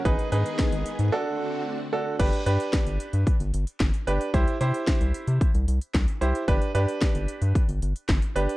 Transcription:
0.05 analog synth bass G#1, string machine D#3 G#3 B3 G#4, grand piano D#4 G#4 B4, kick, closed hi-hat
0.19 closed hi-hat
0.32 analog synth bass G#2, grand piano D#4 G#4 B4, closed hi-hat
0.46 closed hi-hat
0.59 kick, snare, closed hi-hat
0.72 analog synth bass G#1, closed hi-hat
0.86 closed hi-hat
0.99 analog synth bass G#2, closed hi-hat
1.12 string machine D3 A3 C4 F#4, grand piano D4 F#4 A4
1.93 grand piano D4 F#4 A4
2.19 analog synth bass G1, grand piano D4 G4 B4, kick, closed hi-hat, crash
2.33 closed hi-hat
2.46 analog synth bass G2, grand piano D4 G4 B4, closed hi-hat
2.60 closed hi-hat
2.73 kick, snare, closed hi-hat
2.86 analog synth bass G1, closed hi-hat
3.00 closed hi-hat
3.13 analog synth bass G2, closed hi-hat
3.27 kick, closed hi-hat
3.40 analog synth bass G1, closed hi-hat
3.54 analog synth bass G1, closed hi-hat
3.67 closed hi-hat
3.80 analog synth bass G1, kick, snare, clap, closed hi-hat
3.94 closed hi-hat
4.07 analog synth bass G1, grand piano D4 G4 B4, closed hi-hat
4.21 closed hi-hat
4.34 analog synth bass C2, grand piano E4 G4 C5, kick, closed hi-hat
4.47 closed hi-hat
4.61 analog synth bass C3, grand piano E4 G4 C5, closed hi-hat
4.74 closed hi-hat
4.87 kick, snare, closed hi-hat
5.01 analog synth bass C2, closed hi-hat
5.14 closed hi-hat
5.27 analog synth bass C3, closed hi-hat
5.41 kick, closed hi-hat
5.54 analog synth bass C2, closed hi-hat
5.68 analog synth bass C2, closed hi-hat
5.81 closed hi-hat
5.94 analog synth bass C2, kick, snare, clap, closed hi-hat
6.08 closed hi-hat
6.21 analog synth bass C2, grand piano E4 G4 C5, closed hi-hat
6.35 closed hi-hat
6.48 analog synth bass G1, grand piano D4 G4 B4, kick, closed hi-hat
6.62 closed hi-hat
6.75 analog synth bass G2, grand piano D4 G4 B4, closed hi-hat
6.88 closed hi-hat
7.01 kick, snare, closed hi-hat
7.15 analog synth bass G1, closed hi-hat
7.28 closed hi-hat
7.42 analog synth bass G2, closed hi-hat
7.55 kick, closed hi-hat
7.69 analog synth bass G1, closed hi-hat
7.82 analog synth bass G1, closed hi-hat
7.96 closed hi-hat
8.09 analog synth bass G1, kick, snare, clap, closed hi-hat
8.22 closed hi-hat
8.36 analog synth bass G1, grand piano D4 G4 B4, closed hi-hat
8.49 closed hi-hat

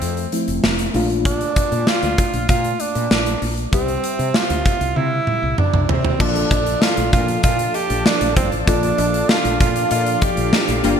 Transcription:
Already playing: fm electric piano F3 A3 C4 E5, tenor saxophone C4
0.01 fretless electric bass F2, closed hi-hat
0.17 closed hi-hat
0.32 fm electric piano F3 A3 C4 E4, closed hi-hat
0.48 fretless electric bass F1, closed hi-hat
0.63 fretless electric bass F1, snare
0.79 closed hi-hat
0.93 fretless electric bass A#1, fm electric piano A3 A#3 D4 F4, open hi-hat
1.10 closed hi-hat
1.25 tenor saxophone D4, kick, closed hi-hat
1.41 closed hi-hat
1.56 kick, closed hi-hat
1.72 fretless electric bass A#2, closed hi-hat
1.87 tenor saxophone F4, snare
2.03 fretless electric bass D2, closed hi-hat
2.18 kick, closed hi-hat
2.33 fretless electric bass A#1, closed hi-hat
2.49 fretless electric bass A#2, tenor saxophone F4, kick, closed hi-hat
2.64 closed hi-hat
2.80 tenor saxophone D4, closed hi-hat
2.95 fretless electric bass A#2, closed hi-hat
3.11 fretless electric bass A#1, snare
3.26 closed hi-hat
3.42 fretless electric bass A#1, open hi-hat
3.57 closed hi-hat
3.72 fretless electric bass C2, fm electric piano G3 C4 G4 E5, tenor saxophone C4, kick, closed hi-hat
3.88 closed hi-hat
4.04 closed hi-hat
4.19 fretless electric bass C3, closed hi-hat
4.34 tenor saxophone F4, snare
4.50 fretless electric bass D2, closed hi-hat
4.65 kick, closed hi-hat
4.81 fretless electric bass C2, closed hi-hat
4.96 fretless electric bass C3, tenor saxophone E4, high tom
5.27 mid tom
5.43 fretless electric bass C2
5.58 tenor saxophone D4, muted fretless electric bass stroke, mid tom
5.74 fretless electric bass C2, mid tom
5.83 tenor saxophone D4
5.89 fretless electric bass C3, tenor saxophone C4, floor tom
6.05 floor tom
6.19 fretless electric bass A#1, analog polysynth F3 D4 A4, fm electric piano A#3 D4 F4 A4, tenor saxophone D4, string machine D5 F5 A5, kick, crash, cowbell
6.35 closed hi-hat
6.51 fretless electric bass A#1, kick, closed hi-hat, cowbell
6.66 closed hi-hat
6.82 tenor saxophone F4, snare, cowbell
6.97 fretless electric bass A#1, closed hi-hat
7.13 fretless electric bass A#2, tenor saxophone F4, kick, closed hi-hat
7.28 closed hi-hat
7.43 fretless electric bass A#2, tenor saxophone F4, kick, closed hi-hat, cowbell
7.59 closed hi-hat
7.74 tenor saxophone G4, closed hi-hat, cowbell
7.90 fretless electric bass A#1, closed hi-hat
8.05 tenor saxophone D4, snare, cowbell
8.21 fretless electric bass A#1, closed hi-hat
8.36 fretless electric bass G1, tenor saxophone C4, kick, closed hi-hat
8.52 fretless electric bass A1, closed hi-hat
8.66 fretless electric bass A#1, fm electric piano A#3 D4 F4 A4, tenor saxophone D4, kick, closed hi-hat, cowbell
8.83 closed hi-hat
8.98 fretless electric bass A#1, closed hi-hat, cowbell
9.14 closed hi-hat
9.29 tenor saxophone F4, snare, cowbell
9.45 fretless electric bass A#1, closed hi-hat
9.60 fretless electric bass A#2, tenor saxophone F4, kick, closed hi-hat
9.76 closed hi-hat
9.91 fretless electric bass A#2, tenor saxophone F4, closed hi-hat, cowbell
10.06 closed hi-hat
10.22 tenor saxophone G4, kick, closed hi-hat, cowbell
10.37 fretless electric bass A#1, closed hi-hat
10.53 snare, cowbell
10.68 fretless electric bass A#1, closed hi-hat
10.83 fretless electric bass G1, analog polysynth G3 A#3 F4, fm electric piano A#3 D4 F4 G4, string machine G4, closed hi-hat

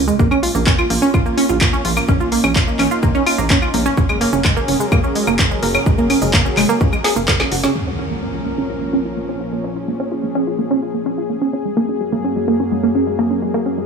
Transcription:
Already playing: analog synth bass C#2
0.08 synth arpeggio sound G#3, shaker
0.19 analog synth bass A#1, synth arpeggio sound A#3, analog synth pad A#3 C#4 F4, kick, shaker
0.31 synth arpeggio sound C#4, claves, shaker
0.43 synth arpeggio sound F4, open hi-hat
0.55 analog synth bass A#1, synth arpeggio sound A#3, shaker
0.67 synth arpeggio sound C#4, kick, clap, shaker
0.78 synth arpeggio sound F4, claves, shaker
0.90 analog synth bass A#1, synth arpeggio sound A#3, open hi-hat
1.02 synth arpeggio sound C#4, shaker
1.14 analog synth bass F1, synth arpeggio sound F4, kick, claves, shaker
1.26 synth arpeggio sound A#3, shaker
1.37 synth arpeggio sound C#4, open hi-hat
1.49 analog synth bass A#1, synth arpeggio sound F4, shaker
1.61 synth arpeggio sound A#3, kick, clap, claves, shaker
1.73 synth arpeggio sound C#4, shaker
1.85 analog synth bass A#1, synth arpeggio sound F4, open hi-hat
1.97 synth arpeggio sound A#3, claves, shaker
2.08 analog synth bass A#1, synth arpeggio sound C#4, analog synth pad D#4, kick, shaker
2.20 synth arpeggio sound F4, shaker
2.32 synth arpeggio sound A#3, open hi-hat
2.44 analog synth bass A#1, synth arpeggio sound C#4, claves, shaker
2.56 synth arpeggio sound F4, kick, clap, shaker
2.67 synth arpeggio sound A#3, shaker
2.79 analog synth bass A#1, synth arpeggio sound C#4, clap, open hi-hat, claves
2.91 synth arpeggio sound F4, shaker
3.03 analog synth bass F1, synth arpeggio sound A#3, kick, shaker
3.15 synth arpeggio sound C#4, shaker
3.26 synth arpeggio sound F4, open hi-hat, claves
3.38 analog synth bass A#1, synth arpeggio sound A#3, shaker
3.50 synth arpeggio sound C#4, kick, clap, shaker
3.62 synth arpeggio sound F4, claves, shaker
3.74 analog synth bass A#1, synth arpeggio sound A#3, open hi-hat
3.86 synth arpeggio sound C#4, shaker
3.97 analog synth bass F#1, analog synth pad F#3 G#4 A#4, synth arpeggio sound C#4, kick, shaker
4.09 synth arpeggio sound G#3, claves, shaker
4.21 synth arpeggio sound A#3, open hi-hat
4.33 analog synth bass F#1, synth arpeggio sound C#4, shaker
4.45 synth arpeggio sound G#3, kick, clap, claves, shaker
4.56 synth arpeggio sound A#3, shaker
4.68 analog synth bass F#1, synth arpeggio sound C#4, open hi-hat
4.80 synth arpeggio sound G#3, shaker
4.92 analog synth bass C#2, synth arpeggio sound A#3, kick, claves, shaker
5.04 synth arpeggio sound C#4, shaker
5.15 synth arpeggio sound G#3, open hi-hat
5.27 analog synth bass F#1, synth arpeggio sound A#3, claves, shaker
5.39 synth arpeggio sound C#4, kick, clap, shaker
5.51 synth arpeggio sound G#3, shaker
5.63 analog synth bass F#1, synth arpeggio sound A#3, open hi-hat
5.75 synth arpeggio sound C#4, claves, shaker
5.86 analog synth bass F#1, synth arpeggio sound G#3, kick, shaker
5.98 synth arpeggio sound A#3, shaker
6.10 synth arpeggio sound C#4, open hi-hat, claves
6.22 analog synth bass F#1, synth arpeggio sound G#3, open hi-hat, shaker
6.33 synth arpeggio sound A#3, kick, clap, shaker
6.45 synth arpeggio sound C#4, shaker
6.57 analog synth bass F#1, synth arpeggio sound G#3, clap, open hi-hat, claves
6.69 synth arpeggio sound A#3, shaker
6.81 analog synth bass C#2, synth arpeggio sound C#4, kick, shaker
6.93 synth arpeggio sound G#3, claves, shaker
7.04 synth arpeggio sound G#4, snare, open hi-hat
7.16 analog synth bass F#1, synth arpeggio sound A#3, shaker
7.28 synth arpeggio sound A#4, kick, snare, clap, shaker
7.40 synth arpeggio sound C#4, snare, claves, shaker
7.52 analog synth bass F#1, synth arpeggio sound F#4, open hi-hat
7.64 synth arpeggio sound C#4, snare, shaker
7.75 analog synth pad A#2 F3 C#4 A#4, synth arpeggio sound A#3, impact
7.87 synth arpeggio sound C#4
7.99 synth arpeggio sound F4
8.11 synth arpeggio sound A#3
8.23 synth arpeggio sound C#4
8.35 synth arpeggio sound F4
8.46 synth arpeggio sound A#3
8.58 synth arpeggio sound C#4
8.70 synth arpeggio sound F4
8.82 synth arpeggio sound A#3
8.93 synth arpeggio sound C#4
9.05 synth arpeggio sound F4
9.17 synth arpeggio sound A#3
9.29 synth arpeggio sound C#4
9.41 synth arpeggio sound F4
9.53 synth arpeggio sound A#3
9.64 synth arpeggio sound C#4, analog synth pad G#4
9.76 synth arpeggio sound F4
9.88 synth arpeggio sound A#3
10.00 synth arpeggio sound C#4
10.12 synth arpeggio sound F4
10.24 synth arpeggio sound A#3
10.35 synth arpeggio sound C#4
10.47 synth arpeggio sound F4
10.59 synth arpeggio sound A#3
10.71 synth arpeggio sound C#4
10.83 synth arpeggio sound F4
10.94 synth arpeggio sound A#3
11.06 synth arpeggio sound C#4
11.18 synth arpeggio sound F4
11.30 synth arpeggio sound A#3
11.41 synth arpeggio sound C#4
11.53 analog synth pad F#2 F#3 A#3, synth arpeggio sound C#4
11.65 synth arpeggio sound G#3
11.77 synth arpeggio sound A#3
11.89 synth arpeggio sound C#4
12.01 synth arpeggio sound G#3
12.12 synth arpeggio sound A#3
12.24 synth arpeggio sound C#4
12.36 synth arpeggio sound G#3
12.48 synth arpeggio sound A#3
12.60 synth arpeggio sound C#4
12.72 synth arpeggio sound G#3
12.83 synth arpeggio sound A#3
12.95 synth arpeggio sound C#4
13.07 synth arpeggio sound G#3
13.19 synth arpeggio sound A#3
13.31 synth arpeggio sound C#4
13.42 synth arpeggio sound G#3
13.54 synth arpeggio sound A#3
13.66 synth arpeggio sound C#4
13.78 synth arpeggio sound G#3

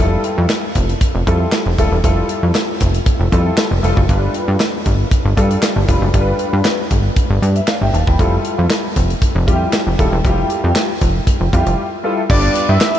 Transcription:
0.00 analog synth bass F1, grand piano G3 E4 F4 A4
0.24 closed hi-hat
0.38 analog synth bass F2
0.50 snare, clap, closed hi-hat
0.75 analog synth bass F1, kick, closed hi-hat
0.89 closed hi-hat
1.01 kick, closed hi-hat
1.15 analog synth bass F1
1.26 analog synth bass F2, grand piano G3 E4 F4 A4, kick, closed hi-hat
1.52 snare, clap, closed hi-hat
1.66 analog synth bass F1
1.78 analog synth bass D#1, grand piano G3 E4 F4 A4, kick, closed hi-hat
1.92 analog synth bass E1
2.03 analog synth bass F1, grand piano G3 E4 F4 A4, kick, closed hi-hat
2.29 closed hi-hat
2.43 analog synth bass F2
2.55 snare, clap, closed hi-hat
2.81 analog synth bass F1, kick, closed hi-hat
2.94 closed hi-hat
3.06 kick, closed hi-hat
3.20 analog synth bass F1
3.32 analog synth bass F2, grand piano G3 E4 F4 A4, kick, closed hi-hat
3.57 snare, clap, closed hi-hat
3.71 analog synth bass F1
3.83 analog synth bass F1, grand piano G3 E4 F4 A4, closed hi-hat
3.97 analog synth bass F#1, kick
4.09 analog synth bass G1, grand piano G3 D4 F4 B4, kick, closed hi-hat
4.34 closed hi-hat
4.48 analog synth bass G2
4.60 snare, clap, closed hi-hat
4.86 analog synth bass G1, kick, closed hi-hat
5.11 kick, closed hi-hat
5.25 analog synth bass G1
5.36 analog synth bass G2, grand piano G3 D4 F4 A4, kick, closed hi-hat
5.51 closed hi-hat
5.62 snare, clap, closed hi-hat
5.76 analog synth bass G1
5.88 analog synth bass F1, grand piano G3 D4 F4 B4, kick, closed hi-hat
6.02 analog synth bass F#1
6.14 analog synth bass G1, grand piano G3 D4 F4 A4, kick, closed hi-hat
6.21 grand piano B4
6.39 closed hi-hat
6.53 analog synth bass G2
6.65 snare, clap, closed hi-hat
6.91 analog synth bass G1, kick, closed hi-hat
7.16 kick, closed hi-hat
7.30 analog synth bass G1
7.42 analog synth bass G2, grand piano B4 D5, closed hi-hat
7.56 grand piano E5, closed hi-hat
7.67 grand piano D5 F5, snare, clap, closed hi-hat
7.81 analog synth bass G1, grand piano E5 G5
7.93 analog synth bass D#1, grand piano F5 A5, closed hi-hat
8.07 analog synth bass E1, grand piano G5 B5, kick
8.19 analog synth bass F1, grand piano G3 E4 F4 A4, kick, closed hi-hat
8.45 closed hi-hat
8.59 analog synth bass F2
8.70 snare, clap, closed hi-hat
8.96 analog synth bass F1, kick, closed hi-hat
9.10 closed hi-hat
9.22 kick, closed hi-hat
9.35 analog synth bass F1
9.47 analog synth bass F2, grand piano G3 E4 F4 G4, kick, closed hi-hat
9.73 snare, clap, closed hi-hat
9.87 analog synth bass F1
9.98 analog synth bass D#1, grand piano G3 E4 F4 A4, kick, closed hi-hat
10.12 analog synth bass E1
10.24 analog synth bass F1, grand piano G3 E4 F4 G4, kick, closed hi-hat
10.50 closed hi-hat
10.64 analog synth bass F2
10.76 snare, clap, closed hi-hat
11.01 analog synth bass F1, kick, closed hi-hat
11.27 kick, closed hi-hat
11.41 analog synth bass F1
11.53 analog synth bass F2, grand piano G3 E4 F4 G4, kick, closed hi-hat
11.67 analog synth bass F1, closed hi-hat
12.03 grand piano G3 E4 F4 A4
12.29 analog synth bass G1, grand piano G3 B3 D4 F4 B4, analog synth lead D5, kick, crash
12.55 closed hi-hat
12.69 analog synth bass G2, analog synth lead E5
12.81 snare, clap, closed hi-hat
12.95 closed hi-hat

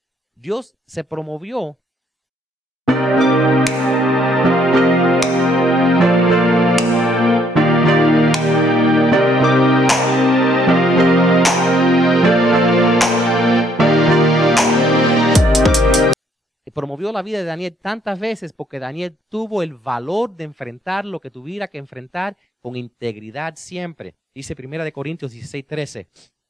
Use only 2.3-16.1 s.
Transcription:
2.88 synth keys C3 C4 D#4 A#4 D5, supersaw synth C4 G4 A#4 D#5 G5
3.17 synth keys C3 C4 D#4 A#4
3.21 synth keys D6
3.67 supersaw synth C4 G4 A#4 A5, finger snap
4.44 synth keys F3 C4 G4 A#4 D#5, supersaw synth C4 F4 A#4 D#5 F5
4.73 synth keys F3 C4 G4 A#4 D#5
5.22 supersaw synth C4 F4 D#5 G5, finger snap
6.00 synth keys F3 F4 A4 C5 D5, supersaw synth A#3 F4 A4 D5 F5
6.28 synth keys F3 F4 A4 C5 D5
6.78 supersaw synth A#3 F4 A4 G5, finger snap
7.55 synth keys D#3 D#4 F4 G4 D5, supersaw synth A#3 D#4 G4 D5 F5
7.84 synth keys D#3 D#4 F4 G4
7.88 synth keys D5
8.34 finger snap
9.11 synth keys C3 C4 D#4 A#4 D5, supersaw synth C4 G4 A#4 D#5 G5
9.40 synth keys C3 C4 D#4 A#4 D6
9.90 finger snap, clap
10.67 synth keys F3 C4 G4 A#4 D#5, supersaw synth C4 F4 A#4 D#5 F5
10.96 synth keys F3 C4 G4 A#4
11.00 synth keys D#5
11.46 supersaw synth F4 A#4, finger snap, clap
12.23 synth keys F3 F4 A4 C5 D5, supersaw synth A#3 F4 A4 D5 F5
12.52 synth keys F3 F4 A4 C5
12.56 synth keys D5
13.02 supersaw synth A#3 F4 A4 D5 G5, finger snap, clap
13.79 synth keys D#3 D#4 F4 G4 D5, supersaw synth A#3 D#4 G4 D5 F5
14.08 synth keys D#3 D#4 F4 G4
14.12 synth keys D5
14.58 supersaw synth A#3 D#4 G4 D5 G5, finger snap, clap, swell
15.16 supersaw synth A#3 D#4 G4 D5 A#5
15.34 synth keys C3 C4 D#4 A#4 D5, ambient pad D#3 C4 G4 A#4, kalimba D#5, kick, closed hi-hat, riser
15.55 closed hi-hat
15.64 synth keys C3 C4 D#4 A#4 D6, kalimba C5, kick
15.74 closed hi-hat
15.94 closed hi-hat

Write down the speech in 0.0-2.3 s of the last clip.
Dios se promovió